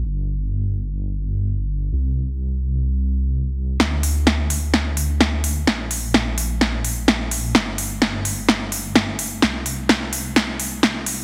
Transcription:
<<
  \new Staff \with { instrumentName = "Detuned saw bass" } { \clef bass \time 4/4 \key bes \lydian \tempo 4 = 128 g,,1 | c,1 | d,1 | bes,,1 |
g,,1 | c,1 | }
  \new DrumStaff \with { instrumentName = "Drums" } \drummode { \time 4/4 r4 r4 r4 r4 | r4 r4 r4 r4 | sn8 hho8 sn8 hho8 sn8 hho8 sn8 hho8 | sn8 hho8 sn8 hho8 sn8 hho8 sn8 hho8 |
sn8 hho8 sn8 hho8 sn8 hho8 sn8 hho8 | sn8 hho8 sn8 hho8 sn8 hho8 sn8 hho8 | }
>>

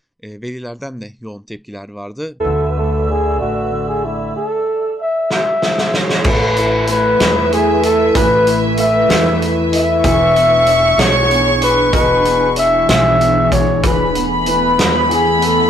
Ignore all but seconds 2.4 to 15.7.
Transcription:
<<
  \new Staff \with { instrumentName = "Violin section" } { \time 6/8 \key a \major \tempo 4. = 63 r2. | r2. | e''2.~ | e''2. |
cis'''2.~ | cis'''2~ cis'''8 r8 | b''2. | }
  \new Staff \with { instrumentName = "Flugelhorn" } { \time 6/8 \key a \major a'8 a'8 gis'8 fis'8. gis'16 e'8 | a'4 e''8 e''4 cis''8 | b'4 b'4 gis'8 a'8 | b'4 e''4 r8 e''8~ |
e''4. cis''4 b'8 | b'4 e''8 e''4 cis''8 | b'8 r8 b'4 gis'8 a'8 | }
  \new Staff \with { instrumentName = "Ambient pad" } { \time 6/8 \key a \major << { <e'' e'''>2. | r2. | <e' b'>2.~ | <e' b'>2. |
<d' gis'>2.~ | <d' gis'>2. | <a b>2. | } \\ { d''2. | r2. | a2.~ | a2. |
e2.~ | e2.~ | e2. | } >> }
  \new Staff \with { instrumentName = "Grand piano" } { \time 6/8 \key a \major d8 a8 d8 a8 d8 a8 | r2. | a8 e'8 a8 e'8 a8 e'8 | e8 e'8 a8 e'8 a8 e'8 |
e8 b8 d'8 gis'8 b8 d'8 | b,8 b8 d'8 gis'8 b8 d'8 | e8 b8 e8 b8 e8 b8 | }
  \new Staff \with { instrumentName = "Upright bass" } { \clef bass \time 6/8 \key a \major d,4. a,,4. | r2. | a,,4. e,4. | a,,4. e,4. |
e,,4. b,,4. | e,,4. b,,4. | e,,4. e,4. | }
  \new DrumStaff \with { instrumentName = "Drums" } \drummode { \time 6/8 r4. r4. | r4. sn8 sn16 sn16 sn16 sn16 | <cymc bd>8 hh8 hh8 <hh sn>8 hh8 hh8 | <hh bd>8 hh8 hh8 <hh sn>8 hh8 hh8 |
<hh bd>8 hh8 hh8 <hh sn>8 hh8 hh8 | <hh bd>8 hh8 hh8 <hh sn>8 hh8 <hh bd>8 | <hh bd>8 hh8 hh8 <hh sn>8 hh8 hh8 | }
>>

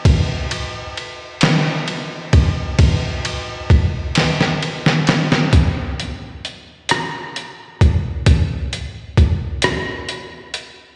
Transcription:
\new DrumStaff \with { instrumentName = "Drums" } \drummode { \time 6/8 \tempo 4. = 44 <bd cymr>8 cymr8 cymr8 <cymr sn>8 cymr8 <bd cymr>8 | <bd cymr>8 cymr8 <bd cymr>8 <cymr sn>16 sn16 cymr16 sn16 <cymr sn>16 sn16 | <hh bd>8 hh8 hh8 <hh ss>8 hh8 <hh bd>8 | <hh bd>8 hh8 <hh bd>8 <hh ss>8 hh8 hh8 | }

